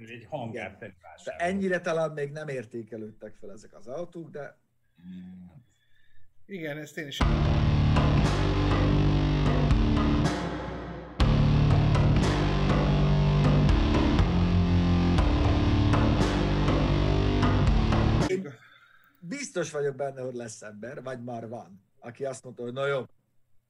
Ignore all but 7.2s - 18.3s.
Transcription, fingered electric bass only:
7.22 8.17 D1 medium
8.21 9.66 G1 loud
9.71 10.17 D1 medium
11.21 12.16 D1 medium
12.19 13.65 G1 loud
13.69 14.15 D1 loud
14.19 15.15 F1 medium
15.18 16.14 D1 medium
16.18 17.64 G1 loud
17.68 18.14 D1 medium

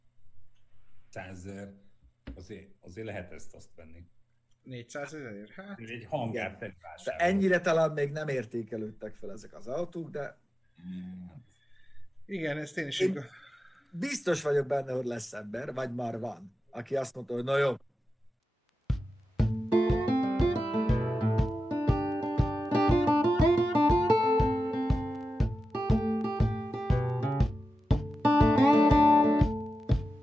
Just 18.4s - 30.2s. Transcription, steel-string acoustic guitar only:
19.39 19.86 A2 medium
19.72 19.89 A3 soft
19.72 20.06 F4 medium
19.91 20.36 E3 soft
19.91 20.07 A3 soft
20.08 20.40 C4 medium
20.23 21.38 G3 soft
20.40 20.86 E2 medium
20.40 20.55 F4 medium
20.56 21.88 E4 medium
20.74 21.40 A3 soft
20.89 21.20 B2 medium
21.21 21.38 A2 medium
21.38 21.85 G2 medium
21.71 22.22 D4 soft
21.88 22.35 D3 medium
21.88 22.37 G4 soft
22.23 22.70 D4 soft
22.38 22.85 D3 medium
22.38 22.72 G4 soft
22.71 23.06 D4 soft
22.71 22.90 G4 loud
22.87 23.35 D3 medium
22.87 23.07 F4 medium
23.07 23.23 D4 medium
23.24 23.40 F4 medium
23.39 23.86 D2 medium
23.39 23.56 F4 medium
23.57 23.73 F4 medium
23.75 23.90 D4 medium
23.89 24.36 D3 medium
23.89 24.07 F4 medium
24.10 25.74 A4 medium
24.23 24.40 C4 soft
24.40 24.87 A2 medium
24.40 24.72 C4 soft
24.73 25.38 C4 soft
24.91 25.37 D3 medium
25.41 25.87 A2 medium
25.75 25.90 G4 soft
25.91 26.37 A3 medium
25.91 26.23 G4 soft
26.24 26.40 G4 soft
26.40 26.87 A2 medium
26.40 26.72 G4 soft
26.74 27.39 G4 soft
26.91 27.22 B2 medium
27.23 27.40 C#3 medium
27.40 27.87 D2 medium
27.91 28.38 D3 medium
28.25 28.56 D4 medium
28.40 28.87 A2 medium
28.40 28.72 A3 medium
28.58 28.90 D4 medium
28.73 29.41 F#3 soft
28.73 29.23 A3 medium
28.90 29.37 D3 medium
28.90 29.41 D4 medium
29.24 29.41 A3 soft
29.39 29.87 G2 medium
29.89 30.22 D3 medium

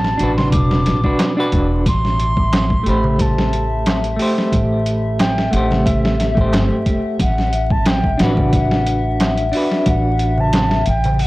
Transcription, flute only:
0.00 0.33 A5 loud
0.37 0.51 C6 loud
0.52 1.48 D6 loud
1.88 2.90 C6 loud
2.88 3.23 B5 loud
3.21 4.20 A5 medium
5.20 5.53 G5 loud
5.52 5.88 F#5 loud
5.86 6.53 E5 medium
7.21 7.73 F#5 loud
7.72 7.88 A5 loud
7.87 8.23 G5 loud
8.21 9.54 F#5 loud
9.89 10.42 F#5 loud
10.40 10.87 A5 loud
10.88 11.23 G5 loud
11.22 11.26 F#5 medium

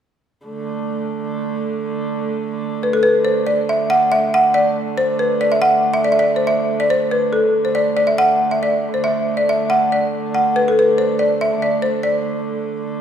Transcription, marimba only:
2.83 2.94 B4 medium
2.93 3.05 A4 medium
3.03 3.26 B4 medium
3.25 3.48 C5 medium
3.47 3.69 D5 medium
3.69 3.91 E5 medium
3.90 4.10 F#5 medium
4.12 4.34 E5 medium
4.34 4.54 F#5 medium
4.54 4.94 D5 medium
4.98 5.20 C5 medium
5.19 5.41 B4 medium
5.41 5.52 D5 medium
5.52 5.63 E5 medium
5.62 5.92 F#5 medium
5.94 6.05 E5 medium
6.04 6.11 D5 medium
6.12 6.19 E5 medium
6.19 6.36 D5 medium
6.36 6.47 C5 medium
6.47 6.80 E5 medium
6.80 6.90 D5 medium
6.90 7.10 C5 medium
7.11 7.32 B4 medium
7.33 7.66 A4 medium
7.65 7.70 C5 medium
7.75 7.95 D5 medium
7.97 8.08 D5 medium
8.07 8.19 E5 medium
8.18 8.52 F#5 medium
8.51 8.61 E5 medium
8.63 8.95 D5 medium
8.94 8.99 C5 medium
9.04 9.34 E5 medium
9.37 9.48 D5 medium
9.49 9.68 E5 medium
9.70 9.91 F#5 medium
9.92 10.35 D5 medium
10.35 10.56 F#5 medium
10.56 10.66 B4 medium
10.68 10.77 A4 medium
10.79 10.99 B4 medium
10.98 11.17 C5 medium
11.19 11.41 D5 medium
11.41 11.62 E5 medium
11.62 11.81 D5 medium
11.82 12.02 C5 medium
12.03 13.01 D5 medium

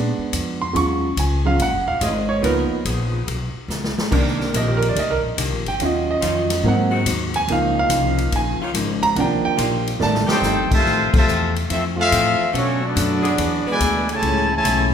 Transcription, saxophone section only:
2.00 2.43 F#3 loud
2.00 2.43 C#4 medium
2.00 2.43 F4 loud
2.00 2.43 G#4 loud
2.43 2.83 F3 medium
2.43 2.83 D#4 medium
2.43 2.84 A#4 loud
2.84 3.49 F3 loud
2.84 3.50 B3 medium
2.84 3.49 D#4 medium
2.84 3.49 G#4 loud
4.10 4.51 D#3 loud
4.10 4.52 C4 medium
4.10 4.52 D4 medium
4.10 4.52 A#4 loud
4.54 5.18 D#3 medium
4.54 5.18 C4 medium
4.54 5.18 D4 medium
4.54 5.18 A#4 loud
6.20 6.40 D#3 loud
6.20 6.40 F#3 medium
6.20 6.40 C#4 medium
6.20 6.40 F4 loud
6.90 7.44 D#3 loud
6.90 7.45 G#3 loud
6.90 7.44 C4 loud
6.90 7.44 F#4 loud
8.61 8.71 D#3 loud
8.61 8.71 A#3 loud
8.61 8.70 C#4 loud
8.61 8.70 F4 loud
9.56 10.00 D#3 medium
9.56 10.00 A#3 medium
9.56 10.00 D4 medium
9.56 9.99 F4 loud
10.26 10.37 D#3 loud
10.26 10.37 A3 medium
10.26 10.37 D4 loud
10.26 10.37 G4 loud
12.52 12.72 F#3 loud
12.52 12.71 B3 medium
12.52 12.72 D4 medium
12.52 12.72 A4 loud
13.22 13.33 E3 loud
13.22 13.32 B3 loud
13.22 13.32 D4 loud
13.22 13.32 G#4 loud
13.65 13.76 E3 medium
13.65 13.76 B3 medium
13.65 13.75 D4 medium
13.65 13.76 B4 loud

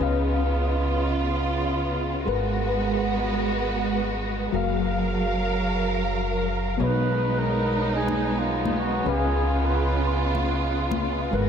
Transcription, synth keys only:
0.00 2.23 C#4 medium
0.00 2.24 G#4 medium
0.00 2.24 B4 medium
0.00 2.25 D#5 medium
0.00 2.25 F5 medium
2.25 4.50 G#3 medium
2.25 4.50 G#4 medium
2.25 4.51 A#4 medium
2.25 4.51 B4 medium
2.25 4.52 F#5 medium
4.52 6.76 F#3 medium
4.52 6.77 F#4 medium
4.52 6.77 G#4 medium
4.52 6.78 A#4 medium
4.52 6.78 F5 medium
6.77 9.03 F#3 medium
6.77 9.02 B3 medium
6.77 9.03 G#4 medium
6.77 9.04 C#5 medium
6.82 9.04 D#5 medium
9.05 11.29 C#4 medium
9.05 11.30 G#4 medium
9.05 11.30 B4 medium
9.05 11.30 D#5 medium
9.09 11.31 F5 medium
11.31 11.49 G#3 medium
11.31 11.49 G#4 medium
11.31 11.49 A#4 medium
11.31 11.49 B4 medium
11.31 11.49 F#5 medium

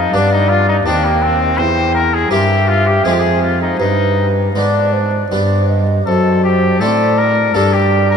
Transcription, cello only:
0.00 0.12 F2 medium
0.13 0.84 G2 medium
0.85 1.59 D#2 medium
1.58 2.31 E2 medium
2.31 3.04 G2 medium
3.05 3.79 F2 medium
3.80 4.54 G2 medium
4.55 5.29 G#2 soft
5.30 6.05 G2 medium
6.07 6.82 F#2 medium
6.80 7.54 A2 medium
7.55 8.17 G2 medium

